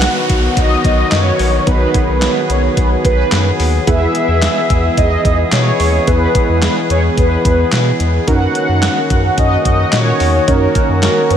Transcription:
Already playing: D#3 F#3 B3 D#4 F#4 B4 F#5, downlifter
0.02 snare, clap, closed hi-hat
0.29 B1, kick, closed hi-hat
0.57 B1 D#5, kick, closed hi-hat
0.84 B1 D#5, kick, closed hi-hat
1.12 F#2 C#5, snare, clap, closed hi-hat
1.39 A#1, open hi-hat
1.67 B1 B3 D#4 F#4 G#4 B4, kick, closed hi-hat
1.94 kick, closed hi-hat
2.08 B1
2.22 B4, snare, clap, closed hi-hat
2.50 B1 C#5, closed hi-hat
2.77 B1 B4, kick, closed hi-hat
3.05 B1 B4, kick, closed hi-hat
3.32 F#2, snare, clap, closed hi-hat
3.60 D#2, open hi-hat
3.87 E2 E3 G#3 B3 E4 G#4 B4 E5, kick, closed hi-hat
4.15 closed hi-hat
4.28 E2
4.42 snare, clap, closed hi-hat
4.70 E2, kick, closed hi-hat
4.97 E2 D#5, kick, closed hi-hat
5.25 E2 D#5, kick, closed hi-hat
5.52 B2 C#5, snare, clap, closed hi-hat
5.80 D#2, open hi-hat
6.07 E2 B3 E4 G#4 B4, kick, closed hi-hat
6.35 kick, closed hi-hat
6.49 E2
6.62 B4, snare, clap, closed hi-hat
6.90 E2 C#5, closed hi-hat
7.17 E2 B4, kick, closed hi-hat
7.45 E2 B4, kick, closed hi-hat
7.72 B2, snare, clap, closed hi-hat
8.00 E2, closed hi-hat
8.27 F#2 D#3 A#3 C#4 D#4 F#4 A#4 F#5, kick, closed hi-hat
8.55 closed hi-hat
8.69 F#2
8.83 snare, clap, closed hi-hat
9.10 F#2, kick, closed hi-hat
9.38 F#2 D#5, kick, closed hi-hat
9.65 F#2 D#5, kick, closed hi-hat
9.93 A#2 C#5, snare, clap, closed hi-hat
10.20 E2, open hi-hat
10.48 F#2 C#4 D#4 F#4 A#4 C#5, kick, closed hi-hat
10.75 kick, closed hi-hat
10.89 F#2
11.03 A#4, snare, clap, closed hi-hat
11.30 F#2 B4, closed hi-hat

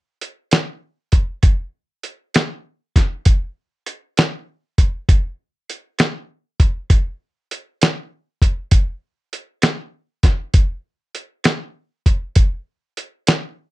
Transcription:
0.21 closed hi-hat
0.51 snare, closed hi-hat
1.12 kick, closed hi-hat
1.43 kick, closed hi-hat
2.03 closed hi-hat
2.34 snare, closed hi-hat
2.96 kick, snare, closed hi-hat
3.25 kick, closed hi-hat
3.86 closed hi-hat
4.17 snare, closed hi-hat
4.78 kick, closed hi-hat
5.09 kick, closed hi-hat
5.70 closed hi-hat
5.99 snare, closed hi-hat
6.60 kick, closed hi-hat
6.90 kick, closed hi-hat
7.51 closed hi-hat
7.82 snare, closed hi-hat
8.42 kick, closed hi-hat
8.71 kick, closed hi-hat
9.33 closed hi-hat
9.62 snare, closed hi-hat
10.23 kick, snare, closed hi-hat
10.54 kick, closed hi-hat
11.15 closed hi-hat
11.44 snare, closed hi-hat
12.06 kick, closed hi-hat
12.36 kick, closed hi-hat
12.97 closed hi-hat
13.27 snare, closed hi-hat

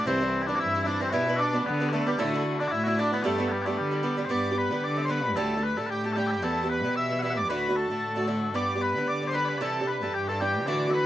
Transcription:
0.06 C2 C3 E3 G3 C4 E4
0.21 E3 G3 C4 E4
0.42 E4
0.47 E3 G3 C4 D4 E4
0.56 E4 F#4
0.60 G2
0.74 E3 G3 C4 E4
0.83 E3 G3 C4 D4 E4
0.88 E4
1.00 E3 G3 C4 E4
1.10 B2 B3 D4 E4 F#4 G4 B4
1.27 B3 D4 G4 B4
1.36 D4 F#4
1.53 B3 D4 G4 B4
1.65 D3 B3
1.80 B3 D4 G4 B4
1.89 A3 B3 D4
1.93 D4 G4 B4
2.06 G3 B3 D4 G4 B4
2.18 D2 A2 D3 A3 D4 E4 F#4
2.34 D3 D4 E4 F#4
2.59 D3 D4 E4 F#4
2.68 E4 F#4
2.72 A2
2.84 D3 D4 E4 F#4
2.88 E4
2.98 D3 D4 E4 F#4
3.12 D3 B3 D4 E4 F#4
3.22 G2 G3 A3 B3 D4 G4
3.38 G3 B3 D4 G4
3.48 G3 B3
3.62 G3 B3
3.66 A3 B3 D4 G4
3.77 D3 G3
3.91 G3 B3 D4 G4
4.03 G3 B3 D4 G4
4.17 G3 B3 D4 G4
4.25 G3 C5
4.30 G2 B3 D4 G4 D5
4.51 B3 D4 G4
4.57 B4
4.71 D3 G3 B3 D4 G4
4.83 D3 D5
4.97 G3 B3 D4 G4 E5
5.03 C5
5.08 G3 B3 D4 G4 B4
5.36 D2 A2 D3 G3 A3 G4 A4
5.56 D3 G3 A3 G4
5.64 B4
5.77 A2 D3 G3 A3 G4 A4
5.87 A2 G4 B4
5.91 G4
6.04 D3 G3 A3 G4 A4
6.13 D3 G3 G4 A4
6.17 A3 G4
6.27 G4 A4
6.42 E2 E3 G3 B3 G4 A4
6.63 G3 B3 G4
6.70 B4
6.84 B2 E3 G3 B3 G4
6.96 B2 E5
7.11 E3 G3 B3 G4
7.19 E3 G3 E5 F#5
7.23 B3 G4 E5
7.31 E5 F#5
7.37 D5
7.49 D2 A2 D3 A3 D4 F#4 B4
7.68 D3 A3 D4 F#4
7.76 A4
7.90 A2 D3 A3 D4 F#4
8.02 A2
8.16 D3 A3 D4 F#4
8.27 D3 A3 D4 F#4
8.54 G2 G3 B3 D4 G4 D5
8.75 B3 D4 G4
8.81 B4
8.95 D3 G3 B3 D4 G4
9.08 D3 D5
9.22 G3 B3 D4 G4
9.27 C5
9.33 G3 B3 D4 G4 B4
9.45 B4 D5
9.58 C3 E3 G3 D4 A4 D5
9.62 G4 A4
9.81 G3 D4 G4
9.88 B4
9.99 G2 E3 G3 D4 A4 B4
10.03 G4
10.13 G2 G4
10.28 E3 G3 D4 G4 A4
10.40 E3 G3 D4 G4
10.66 D2 A2 D3 E3 A3 D4 F#4 D5
10.88 E3 A3 D4 F#4 E5
10.93 B4

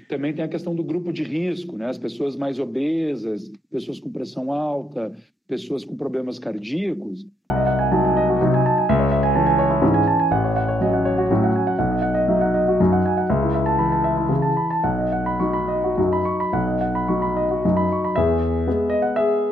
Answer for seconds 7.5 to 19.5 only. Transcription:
Already playing: C2 F#5
7.55 D#5
7.66 F#5
7.79 G#5
7.92 F#3 D#4 A5
8.05 G#5
8.17 D#5
8.29 F#4
8.41 C3 F#3 D#4
8.54 G#5
8.66 A5
8.78 G#5
8.89 C#2 E5
8.99 C#5
9.12 E5
9.23 G#5
9.35 E3 C#4 A5
9.46 G#5
9.59 C#5
9.70 E4
9.82 G#2 E3 C#4
9.94 G#5
10.07 A5
10.19 G#5
10.31 A1 F#5
10.44 C#5
10.56 F#5
10.68 C#5
10.81 F#3 C#4 D#5
10.93 F#5
11.05 C#5
11.18 F#4
11.30 A2 F#3 C#4
11.44 F#5
11.56 G#5
11.67 F#5
11.79 B1 F#5
11.91 D#5
12.02 F#5
12.14 D#5
12.28 F#3 D#4 E5
12.41 F#5
12.54 D#5
12.68 F#4
12.80 F#2 F#3 D#4
12.93 F#5
13.05 G#5
13.17 F#5
13.30 C#2 E5
13.42 E4
13.54 E5
13.66 A5
13.79 E3 B5
13.92 A5
14.04 E5
14.17 E4
14.29 C#3 E3
14.42 A5
14.57 B5
14.70 A5
14.84 B1 F#5
14.98 D#5
15.12 F#5
15.26 B5
15.40 F#3 D#4 C#6
15.53 B5
15.68 D#5
15.84 F#4
15.97 F#2 F#3 D#4
16.13 B5
16.25 C#6
16.40 B5
16.53 B1 F#5
16.67 D#5
16.81 F#5
16.95 B5
17.08 F#3 D#4 C#6
17.22 B5
17.37 D#5
17.51 F#4
17.65 F#2 F#3 D#4
17.77 B5
17.92 C#6
18.04 B5
18.16 E2 G#4 E5
18.67 G#3 B3 G#4
18.90 D#5
19.02 F#5
19.16 G#4 E5

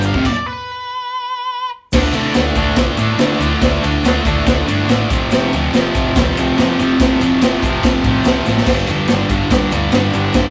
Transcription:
Already playing: G1 G2 D3 G3
0.02 F5, shaker
0.14 F1 F2 C3, kick
0.25 D5, kick, crash
0.46 B4
1.92 D2 D3 A3 D4, kick, snare, crash, shaker
2.12 C3 D3 A3 D4, ride, shaker
2.34 D2 D3 A3 D4, snare, ride, shaker
2.56 D2 D3 A3 D4, kick, ride, shaker
2.76 C2 D3 A3 D4, kick, snare, ride, shaker
2.97 A2 D3 A3 D4, ride, shaker
3.18 D3 A3 D4, snare, ride, shaker
3.39 D2 D3 A3 D4, ride, shaker
3.61 D2 D3 A3 D4, kick, snare, ride, shaker
3.82 D2 D3 A3 D4, ride, shaker
4.03 D2 D3 A3 D4, snare, ride, shaker
4.25 D2 D3 A3 D4, kick, ride, shaker
4.46 D2 D3 A3 D4, kick, snare, ride, shaker
4.67 G2 D3 A3 D4, ride, shaker
4.88 A1 D3 A3 D4, snare, ride, shaker
5.10 F1 F2 C3 F3, kick, ride, shaker
5.31 F1 F2 C3 F3, snare, ride, shaker
5.53 D2 F2 C3 F3, ride, shaker
5.72 F1 F2 C3 F3, snare, ride, shaker
5.94 F1 F2 C3 F3, kick, ride, shaker
6.16 D2 F2 C3 F3, kick, snare, ride, shaker
6.37 C2 F2 C3 F3, ride, shaker
6.58 F2 C3 F3, snare, ride, shaker
6.79 F1 F2 C3 F3, ride, shaker
7.00 F1 F2 C3 F3, kick, snare, ride, shaker
7.20 F1 F2 C3 F3, ride, shaker
7.41 F1 F2 C3 F3, snare, ride, shaker
7.62 F1 F2 C3 F3, kick, ride, shaker
7.83 F1 F2 C3 F3, kick, snare, ride, shaker
8.04 A1 F2 C3 F3, kick, ride
8.24 C2 F2 C3 F3, snare, ride, shaker
8.45 A1 F2 C3 F3, snare, shaker
8.57 snare
8.66 G1 G2 D3 G3, kick, snare, crash, splash, shaker
8.87 F2 G2 D3 G3, ride, shaker
9.08 G1 G2 D3 G3, snare, ride, shaker
9.29 G1 G2 D3 G3, kick, ride, shaker
9.50 F1 G2 D3 G3, kick, snare, ride, shaker
9.71 D2 G2 D3 G3, ride, shaker
9.92 G2 D3 G3, snare, ride, shaker
10.13 G1 G2 D3 G3, ride, shaker
10.34 G1 G2 D3 G3, kick, snare, ride, shaker

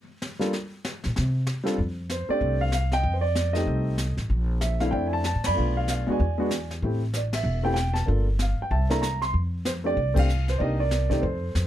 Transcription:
0.22 snare
0.39 G3 A#3 D4 F4 A4, snare
0.53 brush sweep, snare
0.85 snare
1.04 A#2, snare
1.16 C3, brush sweep, snare
1.47 snare
1.64 G3 C4 D4 F4 A4, snare
1.78 F2, brush sweep, kick
2.10 C5, snare, hi-hat pedal
2.29 A3 C4 D4 G4 D5, muted upright bass stroke
2.41 C2, brush sweep, kick
2.61 F5
2.72 F5, snare, hi-hat pedal
2.92 D#5 G5, snare
3.03 F2, brush sweep, kick
3.14 C5
3.21 D5
3.35 snare, hi-hat pedal
3.53 A3 C4 D#4 G4 A4 D#5, snare
3.66 C2, brush sweep, kick
3.98 snare, hi-hat pedal
4.17 A1, snare
4.30 A#1, brush sweep, kick
4.61 E5, snare, hi-hat pedal
4.80 A3 C4 D4 E4 F5, snare
4.91 F2 D5 G5, brush sweep, kick
5.07 G#5
5.13 A5
5.24 A5, snare, hi-hat pedal
5.35 A2
5.44 F#2 D5 B5, snare, ride
5.55 B1 A3 B3 D4 F4, brush sweep
5.77 F5
5.88 F5, snare, hi-hat pedal
6.07 D2 G#3 B3 D4 F#4
6.12 D5 G#5
6.20 E2, brush sweep, kick
6.38 G#3 B3 D4 F#4
6.51 snare, hi-hat pedal
6.71 snare
6.82 A1 A3 C4 E4 G4, brush sweep, kick
7.14 D5, snare, hi-hat pedal
7.33 E5, snare, ride
7.44 E1, brush sweep
7.63 A3 C4 E4 G4 G5
7.74 G5, snare, hi-hat pedal
7.94 A5, snare
8.06 G1 A#3 D4 F4 A4, brush sweep, kick
8.39 F5, snare, hi-hat pedal
8.60 G5, muted upright bass stroke
8.70 C2 E5 A5, brush sweep, kick
8.90 A#3 D4 E4 A4 A#5, snare
9.02 A#5, snare, hi-hat pedal
9.22 C6, snare
9.34 F2, brush sweep, kick
9.65 C5, snare, hi-hat pedal
9.84 A3 C4 D4 G4 D5
9.97 C2, brush sweep, kick
10.14 A3 C4 D4 G4, kick, ride
10.19 F5
10.29 hi-hat pedal
10.48 C5, snare
10.58 C2 A#3 D4 D#4 D5 D#5, brush sweep, kick
10.63 G4 A#4
10.80 D5
10.91 snare, hi-hat pedal
11.10 A3 C4 D#4 G4 D5, kick, snare
11.22 F2 A4 C5, brush sweep, kick
11.55 F2, snare, hi-hat pedal

